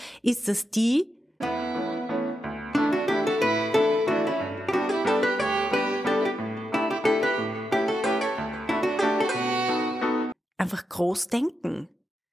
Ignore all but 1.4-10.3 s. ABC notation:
X:1
M:3/4
L:1/16
Q:1/4=182
K:A
V:1 name="Hollow-body jazz guitar"
B,8 z4 | [K:D] z4 D2 F2 G2 A2 | B4 A4 F2 E2 | z3 z/2 G/2 F2 G2 A2 B2 |
c4 B4 A2 G2 | z4 E2 G2 A2 B2 | z4 G2 A2 B2 c2 | z4 E2 F2 G3 A |
B8 z4 |]
V:2 name="Violin"
E8 z4 | [K:D] z4 A,2 D2 E2 F2 | E4 E4 D2 C2 | z3 z/2 E/2 D2 E2 D2 G2 |
G4 G4 D2 E2 | z4 A,2 E2 E2 G2 | z4 E2 F2 G2 A2 | z4 A,2 D2 D3 F |
F8 z4 |]
V:3 name="Upright piano"
E,,4 [E,A,B,C]2 z2 [E,A,B,C]2 z2 | [K:D] D,,4 [E,A,DE]2 z2 [E,A,DE]2 z2 | A,,4 [E,A,DE]2 z2 [E,A,DE]2 z2 | G,,4 [G,B,DG]2 z2 [G,B,DG]2 z2 |
D,,4 [G,B,DG]2 z2 [G,B,DG]2 z2 | A,,4 [A,DEG]2 z2 [A,DEG]2 z2 | A,,4 [A,CEG]2 z2 [A,CEG]2 z2 | D,,4 [A,DFA]2 z2 [A,DFA]2 z2 |
B,,4 [B,^DFA]2 z2 [B,DFA]2 z2 |]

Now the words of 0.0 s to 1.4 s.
ist, dass die